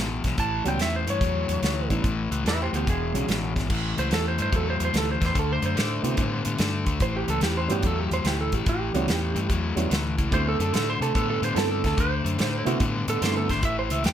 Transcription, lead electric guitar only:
0.40 0.66 A5 medium
0.68 0.80 G5 medium
0.82 0.94 E5 medium
0.96 1.08 C5 medium
1.10 1.89 C#5 medium
2.48 2.60 B4 medium
2.48 2.60 E5 medium
2.62 2.73 G4 medium
2.62 2.74 C5 medium
2.75 2.87 B3 medium
2.75 2.88 G4 medium
2.90 3.28 G#4 medium
3.99 4.11 C5 medium
4.14 4.26 A4 medium
4.28 4.40 C5 medium
4.42 4.56 C5 medium
4.56 4.67 A4 medium
4.70 4.81 C5 medium
4.85 4.96 C5 medium
4.98 5.09 A4 medium
5.12 5.23 C5 medium
5.26 5.37 C5 medium
5.39 5.52 A4 medium
5.52 5.64 C5 medium
5.66 6.44 C5 medium
7.02 7.15 C5 medium
7.17 7.30 G4 medium
7.30 7.42 A4 medium
7.43 7.56 G4 medium
7.57 7.70 C5 medium
7.72 7.87 G4 medium
7.87 8.00 A4 medium
8.00 8.12 G4 medium
8.13 8.26 C5 medium
8.27 8.39 G4 medium
8.41 8.54 A4 medium
8.54 8.67 G4 medium
8.69 9.48 G4 loud
10.34 10.46 C5 medium
10.48 10.61 A4 medium
10.62 10.74 A4 medium
10.76 10.90 A4 medium
10.90 11.02 C5 medium
11.02 11.15 A4 medium
11.16 11.29 A4 medium
11.30 11.43 A4 medium
11.44 11.57 C5 medium
11.58 11.71 A4 loud
11.72 11.84 A4 medium
11.86 11.99 A4 medium
12.00 12.79 C5 loud
13.10 13.23 A4 loud
13.23 13.36 C5 medium
13.37 13.51 A4 medium
13.51 13.63 C5 medium
13.65 13.78 E5 loud
13.79 13.91 C5 loud
13.91 14.05 E5 medium
14.06 14.13 G5 medium

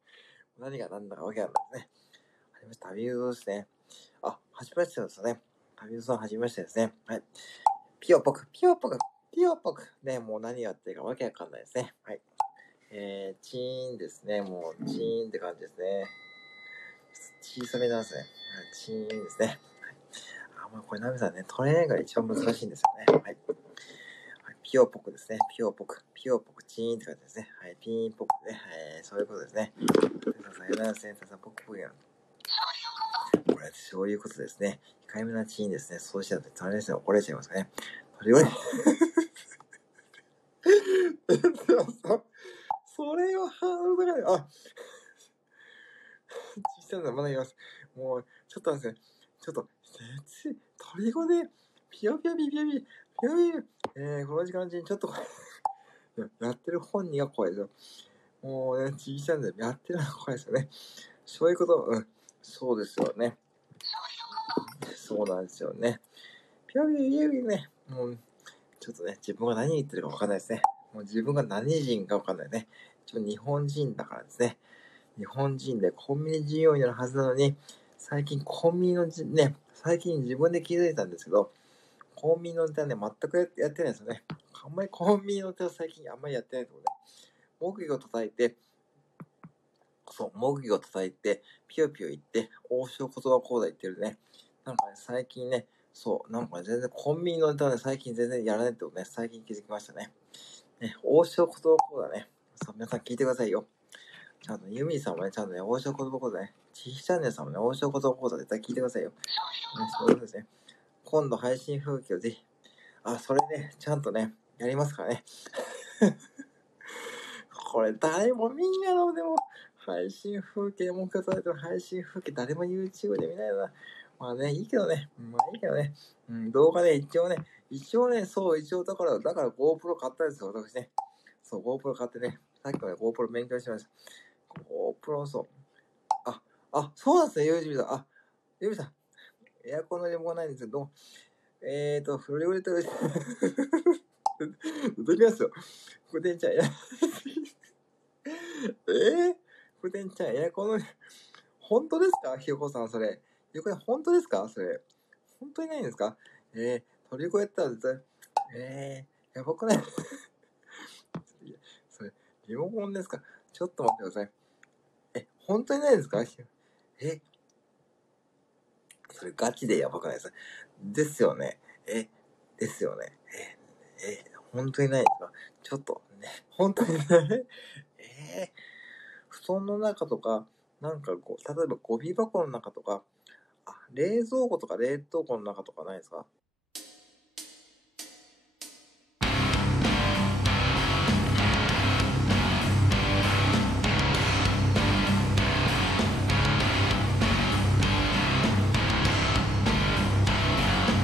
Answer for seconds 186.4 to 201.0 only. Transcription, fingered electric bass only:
189.23 189.51 C1 loud
189.53 189.82 C1 medium
189.85 190.13 G1 medium
190.15 190.44 C1 medium
190.46 190.74 C1 medium
190.76 191.05 F#1 loud
191.07 191.36 C1 medium
191.38 191.67 C#1 medium
191.69 191.98 C1 medium
192.00 192.28 C1 medium
192.31 192.59 F#1 loud
192.62 192.90 C1 medium
192.92 193.21 G1 medium
193.24 193.52 C1 loud
193.55 193.83 C1 medium
193.84 194.13 C#1 medium
194.15 194.44 C1 loud
194.45 194.74 C1 medium
194.77 195.05 G1 loud
195.07 195.36 C1 medium
195.38 195.67 C1 medium
195.69 195.97 F#1 loud
196.00 196.28 C1 medium
196.30 196.58 C#1 loud
196.60 196.89 C1 loud
196.91 197.19 C1 medium
197.21 197.50 F#1 loud
197.52 197.80 C1 medium
197.83 198.11 G1 medium
198.14 198.42 C1 medium
198.44 198.72 C1 medium
198.75 199.03 C#1 medium
199.05 199.33 C1 loud
199.35 199.64 C1 medium
199.66 199.95 G1 loud
199.96 200.25 C1 medium
200.27 200.56 C1 loud
200.57 200.86 F#1 medium
200.88 201.03 C1 medium

